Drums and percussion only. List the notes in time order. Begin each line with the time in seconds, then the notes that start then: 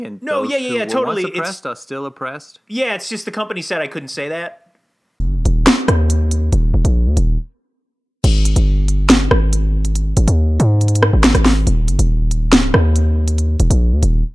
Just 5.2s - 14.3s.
5.45 closed hi-hat
5.67 snare, closed hi-hat
5.88 cross-stick, closed hi-hat
6.10 closed hi-hat
6.31 closed hi-hat
6.53 closed hi-hat
6.85 closed hi-hat
7.17 closed hi-hat
8.24 closed hi-hat, crash
8.45 closed hi-hat
8.56 closed hi-hat
8.88 closed hi-hat
9.10 snare, closed hi-hat
9.31 cross-stick
9.53 closed hi-hat
9.85 closed hi-hat
9.95 closed hi-hat
10.17 closed hi-hat
10.28 closed hi-hat
10.60 closed hi-hat
10.81 closed hi-hat
10.88 closed hi-hat
10.95 closed hi-hat
11.03 cross-stick
11.24 snare, closed hi-hat
11.35 cross-stick, closed hi-hat
11.45 snare, open hi-hat
11.67 closed hi-hat
11.88 closed hi-hat
11.99 closed hi-hat
12.31 closed hi-hat
12.53 snare, closed hi-hat
12.74 cross-stick
12.96 closed hi-hat
13.28 closed hi-hat
13.38 closed hi-hat
13.60 closed hi-hat
13.71 closed hi-hat
14.03 closed hi-hat